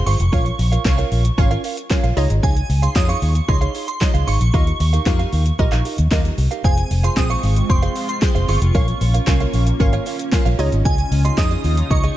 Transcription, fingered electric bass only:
0.07 0.15 G1 medium
0.20 0.28 F1 loud
0.33 0.50 A#1 loud
0.59 0.76 A#1 loud
0.85 1.02 C2 loud
1.12 1.29 A#1 medium
1.38 1.55 G#1 loud
2.04 2.12 A#1 medium
2.17 2.25 C#2 loud
2.30 2.39 G#1 loud
2.70 2.87 C#2 loud
2.96 3.13 F2 loud
3.22 3.39 D#2 medium
3.49 3.66 C#2 loud
4.14 4.23 C#2 medium
4.28 4.36 G#1 loud
4.41 4.49 A#1 medium
4.54 4.71 D#2 loud
4.80 4.97 D#2 loud
5.06 5.23 F2 loud
5.33 5.50 D#2 loud
5.59 5.68 A#1 medium
5.72 5.81 A#1 medium
5.99 6.07 D#2 loud
6.12 6.29 D#2 medium
6.38 6.47 C2 loud
6.64 6.81 F1 loud
6.91 7.08 F1 loud
7.17 7.34 A#1 loud
7.43 7.60 G#1 loud
7.70 7.87 F1 loud
8.35 8.44 F1 medium
8.49 8.57 G1 loud
8.62 8.70 F1 medium
8.75 8.92 A#1 loud
9.01 9.18 A#1 loud
9.27 9.44 C2 loud
9.54 9.71 A#1 medium
9.80 9.97 G#1 loud
10.46 10.54 A#1 medium
10.59 10.68 C#2 loud
10.72 10.81 G#1 loud
10.85 11.02 C#2 loud
11.12 11.29 C#2 loud
11.38 11.55 F2 loud
11.64 11.81 D#2 medium
11.91 12.08 C#2 loud

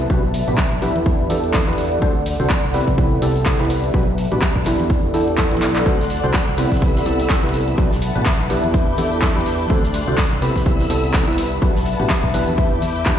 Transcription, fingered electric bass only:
0.10 0.42 B1 medium
0.48 0.55 A1 medium
0.72 0.88 B1 medium
0.96 1.25 E2 medium
1.30 1.62 E2 medium
1.68 1.97 E2 loud
2.02 2.34 D2 loud
2.40 2.47 C2 loud
2.64 2.80 C2 medium
2.88 3.17 C2 loud
3.22 3.54 C2 medium
3.60 3.89 C2 loud
3.94 4.26 B1 loud
4.32 4.39 A1 loud
4.56 4.72 B1 medium
4.80 5.09 E2 loud
5.14 5.53 E2 medium
5.52 5.82 B1 medium
5.86 6.18 D2 medium
6.24 6.31 C2 loud
6.48 6.64 C2 medium
6.72 7.01 C2 medium
7.06 7.38 C2 medium
7.44 7.74 C2 loud
7.78 8.10 B1 loud
8.16 8.23 A1 loud
8.40 8.56 B1 medium
8.64 8.93 E2 loud
8.98 9.30 E2 medium
9.36 9.65 E2 loud
9.70 10.02 D2 medium
10.08 10.15 C2 loud
10.32 10.48 C2 medium
10.56 10.85 C2 loud
10.90 11.22 C2 medium
11.28 11.57 C2 loud
11.62 11.94 B1 medium
12.00 12.07 A1 loud
12.24 12.40 B1 medium
12.48 12.77 E2 loud
12.82 13.14 E2 medium

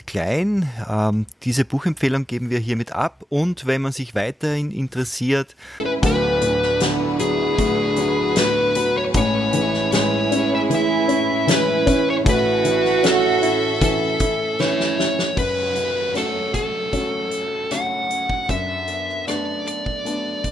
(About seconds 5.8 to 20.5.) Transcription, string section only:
5.80 6.00 A2 medium
5.80 6.00 E3 medium
5.80 6.00 C#4 medium
5.80 12.23 B4 medium
5.80 6.00 G#5 medium
6.02 9.11 D2 medium
6.02 9.11 D3 medium
6.02 9.11 E4 medium
6.02 9.11 F#4 medium
9.15 15.34 A2 medium
9.15 15.34 E3 medium
9.15 15.34 C#4 medium
9.15 12.23 G#4 medium
12.27 15.35 A4 medium
12.27 15.36 E5 medium

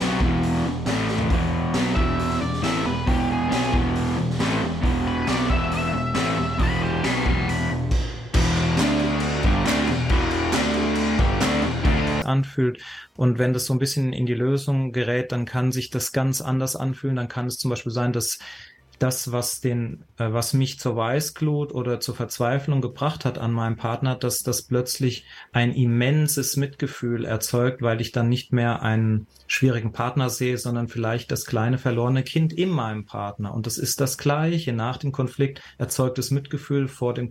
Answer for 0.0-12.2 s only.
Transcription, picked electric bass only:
0.00 0.19 B1 medium
0.21 0.62 E1 loud
0.66 0.85 E1 medium
0.85 1.27 A1 medium
1.31 1.72 E1 medium
1.75 1.95 B1 medium
1.96 2.38 E1 medium
2.41 2.61 E1 medium
2.63 2.84 A1 medium
2.85 3.06 E1 medium
3.08 3.49 E1 medium
3.51 3.72 B1 medium
3.73 4.14 E1 loud
4.19 4.39 E1 medium
4.40 4.60 A1 medium
4.62 4.82 E1 medium
4.83 5.24 E1 medium
5.28 5.48 B1 medium
5.50 5.91 E1 loud
5.93 6.14 E1 medium
6.15 6.36 A1 medium
6.38 6.59 E1 medium
6.60 7.01 E1 medium
7.04 7.24 B1 medium
7.26 7.67 E1 loud
7.70 7.90 E1 medium
8.35 8.76 E1 medium
8.80 9.41 D2 medium
9.44 9.65 G1 medium
9.67 9.88 D2 medium
9.89 10.09 E1 medium
10.11 10.52 E1 loud
10.54 11.16 D2 medium
11.19 11.40 G1 medium
11.41 11.62 D2 loud
11.63 11.84 E1 medium
11.85 12.22 D2 loud

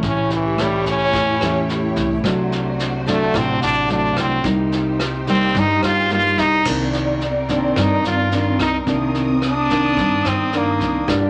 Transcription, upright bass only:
0.03 1.09 C2 medium
1.13 1.39 E2 loud
1.41 1.92 E2 medium
1.96 2.22 C2 medium
2.24 3.30 C2 medium
3.34 3.60 A1 loud
3.62 4.13 A1 medium
4.17 4.43 C2 medium
4.44 5.51 C2 medium
5.55 5.81 G2 loud
5.83 6.34 G2 medium
6.38 6.63 C2 medium
6.66 7.72 C2 medium
7.76 8.02 G2 loud
8.03 8.55 G2 medium
8.59 8.85 C2 medium
8.87 9.94 C2 medium
9.97 10.23 G2 loud
10.25 10.77 G2 medium
10.80 11.06 C2 medium
11.08 11.29 C2 medium

